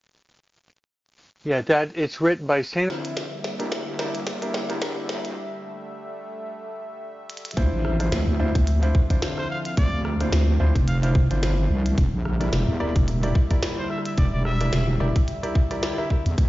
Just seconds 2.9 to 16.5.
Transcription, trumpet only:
9.38 C5
9.50 F5
9.66 F5
9.78 D5
10.88 F5
11.03 F5
13.78 C5
13.90 E5
14.05 E5
14.18 D5
14.33 D5
14.45 E5

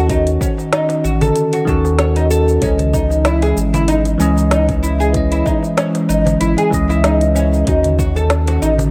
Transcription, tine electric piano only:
Already playing: D#3 C#4 F#4
0.07 D#3 C#4 F#4
1.65 D#3 C#4
1.69 F#4
2.60 E3 G#3 C#4 D#5
4.18 E3 G#3 C#4 D#5
5.13 E3 G#3 C#4 D#5
6.70 E3 G#3 C#4
6.74 D#5
7.65 D#3 C#4 F#4

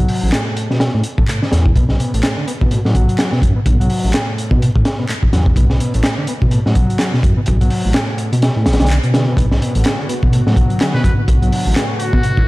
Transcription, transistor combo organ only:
0.00 F#3
0.33 A2
0.71 B2
1.18 A2
1.28 A2
1.42 D3
1.52 A2
1.76 B2
2.00 B2
2.14 A2
2.37 D3
2.47 B3
2.61 B2
2.71 A2
2.85 F#3
3.56 B2
3.80 F#3
4.14 A2
4.51 B2
4.99 B2
5.09 A2
5.33 F#3
5.57 B2
5.80 B2
5.94 A2
6.18 D3
6.28 B3
6.42 B2
6.52 A2
6.66 F#3
7.37 B2
7.61 F#3
7.95 A2
8.32 B2
8.80 D3
8.90 D3
9.14 D3
9.27 B2
9.38 B2
9.61 B2
9.75 A2
9.99 D3
10.09 B3
10.23 B2
10.33 A2
10.46 F#3
11.18 B2
11.42 F#3
11.76 A2
12.13 B2

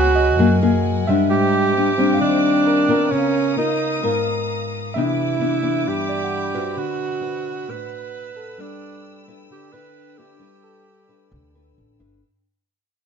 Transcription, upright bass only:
Already playing: C#2
0.38 F#2
1.30 G#2
2.21 D#2
3.11 C#2
10.40 G1
11.32 D2
11.78 A1
12.00 G1

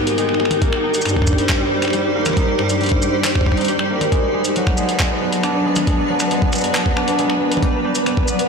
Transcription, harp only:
Already playing: G#2 G3 G#3 B3 D#4
0.18 G#3
0.40 G#3
0.62 A#3
0.84 D#4
1.06 G2
1.27 G3
1.49 G3
1.71 G3
1.93 G3
2.15 A#3
2.37 D#4
2.59 G2
2.81 G3
3.03 G3
3.24 G3
3.46 G3
3.57 D#4
3.68 G4
3.79 G3
3.90 A#3
4.01 G3
4.12 G#3
4.34 G#3
4.56 F#3
4.78 G#3
5.00 G#3
5.22 B3
5.43 D4
5.65 G#3
5.87 G#3
6.09 F#3
6.31 G#3
6.53 G#3
6.75 B3
6.97 D4
7.19 G#3
7.41 G#3
7.63 G3
7.84 G3
8.06 G3
8.28 B3

